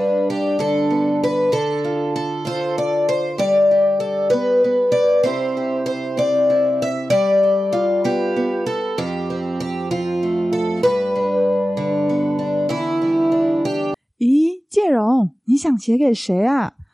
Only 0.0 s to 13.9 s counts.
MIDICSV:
0, 0, Header, 1, 2, 480
1, 0, Start_track
1, 0, Tempo, 620476
1, 1182, Time_signature, 6, 3, 24, 8
1, 10787, End_track
2, 0, Start_track
2, 0, Title_t, "Twelve-string acoustic guitar"
2, 0, Program_c, 0, 25
2, 0, Note_on_c, 0, 43, 75
2, 0, Note_on_c, 0, 62, 41
2, 0, Note_on_c, 0, 71, 99
2, 221, Note_off_c, 0, 71, 0
2, 232, Note_on_c, 0, 67, 78
2, 455, Note_on_c, 0, 50, 60
2, 463, Note_off_c, 0, 67, 0
2, 466, Note_on_c, 0, 69, 85
2, 699, Note_on_c, 0, 59, 41
2, 944, Note_off_c, 0, 69, 0
2, 956, Note_on_c, 0, 71, 89
2, 1150, Note_off_c, 0, 43, 0
2, 1152, Note_off_c, 0, 59, 0
2, 1167, Note_off_c, 0, 50, 0
2, 1176, Note_on_c, 0, 50, 74
2, 1180, Note_off_c, 0, 62, 0
2, 1183, Note_on_c, 0, 69, 95
2, 1189, Note_off_c, 0, 71, 0
2, 1427, Note_on_c, 0, 65, 44
2, 1660, Note_off_c, 0, 69, 0
2, 1669, Note_on_c, 0, 69, 81
2, 1886, Note_off_c, 0, 65, 0
2, 1895, Note_on_c, 0, 65, 56
2, 1910, Note_on_c, 0, 72, 93
2, 2146, Note_off_c, 0, 72, 0
2, 2151, Note_on_c, 0, 74, 84
2, 2385, Note_off_c, 0, 74, 0
2, 2386, Note_off_c, 0, 69, 0
2, 2388, Note_on_c, 0, 72, 93
2, 2590, Note_off_c, 0, 65, 0
2, 2616, Note_on_c, 0, 55, 74
2, 2622, Note_off_c, 0, 72, 0
2, 2626, Note_on_c, 0, 74, 103
2, 2871, Note_on_c, 0, 67, 44
2, 3092, Note_off_c, 0, 67, 0
2, 3095, Note_on_c, 0, 69, 83
2, 3323, Note_off_c, 0, 69, 0
2, 3326, Note_on_c, 0, 71, 88
2, 3340, Note_off_c, 0, 50, 0
2, 3350, Note_on_c, 0, 59, 56
2, 3582, Note_off_c, 0, 59, 0
2, 3584, Note_off_c, 0, 74, 0
2, 3591, Note_on_c, 0, 59, 41
2, 3805, Note_on_c, 0, 74, 96
2, 4038, Note_off_c, 0, 59, 0
2, 4047, Note_off_c, 0, 74, 0
2, 4050, Note_on_c, 0, 72, 103
2, 4055, Note_off_c, 0, 71, 0
2, 4059, Note_on_c, 0, 48, 69
2, 4064, Note_on_c, 0, 60, 41
2, 4070, Note_on_c, 0, 64, 48
2, 4077, Note_on_c, 0, 67, 47
2, 4305, Note_off_c, 0, 67, 0
2, 4308, Note_on_c, 0, 67, 42
2, 4524, Note_off_c, 0, 72, 0
2, 4533, Note_on_c, 0, 72, 84
2, 4766, Note_off_c, 0, 60, 0
2, 4775, Note_on_c, 0, 60, 60
2, 4778, Note_off_c, 0, 72, 0
2, 4786, Note_on_c, 0, 74, 101
2, 5017, Note_off_c, 0, 64, 0
2, 5027, Note_on_c, 0, 64, 43
2, 5264, Note_off_c, 0, 74, 0
2, 5277, Note_on_c, 0, 76, 100
2, 5324, Note_off_c, 0, 55, 0
2, 5470, Note_off_c, 0, 60, 0
2, 5472, Note_off_c, 0, 48, 0
2, 5476, Note_off_c, 0, 64, 0
2, 5477, Note_off_c, 0, 67, 0
2, 5490, Note_off_c, 0, 76, 0
2, 5494, Note_on_c, 0, 74, 110
2, 5506, Note_on_c, 0, 55, 74
2, 5749, Note_on_c, 0, 69, 42
2, 5976, Note_on_c, 0, 65, 86
2, 6223, Note_on_c, 0, 59, 59
2, 6225, Note_off_c, 0, 69, 0
2, 6228, Note_on_c, 0, 67, 90
2, 6458, Note_off_c, 0, 74, 0
2, 6461, Note_off_c, 0, 59, 0
2, 6470, Note_on_c, 0, 59, 43
2, 6699, Note_off_c, 0, 65, 0
2, 6700, Note_off_c, 0, 67, 0
2, 6703, Note_on_c, 0, 69, 89
2, 6915, Note_off_c, 0, 55, 0
2, 6918, Note_off_c, 0, 59, 0
2, 6943, Note_off_c, 0, 69, 0
2, 6947, Note_on_c, 0, 41, 76
2, 6948, Note_on_c, 0, 67, 83
2, 7195, Note_on_c, 0, 60, 46
2, 7421, Note_off_c, 0, 67, 0
2, 7430, Note_on_c, 0, 67, 84
2, 7663, Note_off_c, 0, 67, 0
2, 7665, Note_on_c, 0, 53, 62
2, 7666, Note_on_c, 0, 65, 72
2, 7913, Note_on_c, 0, 57, 42
2, 8140, Note_off_c, 0, 65, 0
2, 8143, Note_on_c, 0, 69, 82
2, 8355, Note_off_c, 0, 53, 0
2, 8356, Note_off_c, 0, 41, 0
2, 8358, Note_off_c, 0, 57, 0
2, 8360, Note_off_c, 0, 60, 0
2, 8377, Note_off_c, 0, 69, 0
2, 8380, Note_on_c, 0, 71, 97
2, 8394, Note_on_c, 0, 43, 74
2, 8630, Note_on_c, 0, 62, 44
2, 9105, Note_on_c, 0, 50, 60
2, 9356, Note_on_c, 0, 59, 43
2, 9574, Note_off_c, 0, 62, 0
2, 9583, Note_on_c, 0, 62, 44
2, 9793, Note_off_c, 0, 62, 0
2, 9798, Note_off_c, 0, 43, 0
2, 9800, Note_off_c, 0, 59, 0
2, 9817, Note_on_c, 0, 40, 75
2, 9820, Note_off_c, 0, 71, 0
2, 9827, Note_on_c, 0, 64, 86
2, 10069, Note_on_c, 0, 55, 44
2, 10302, Note_on_c, 0, 62, 44
2, 10544, Note_off_c, 0, 64, 0
2, 10561, Note_on_c, 0, 67, 88
2, 10782, Note_off_c, 0, 62, 0
2, 10787, Note_off_c, 0, 40, 0
2, 10787, Note_off_c, 0, 50, 0
2, 10787, Note_off_c, 0, 55, 0
2, 10787, Note_off_c, 0, 67, 0
2, 10787, End_track
0, 0, End_of_file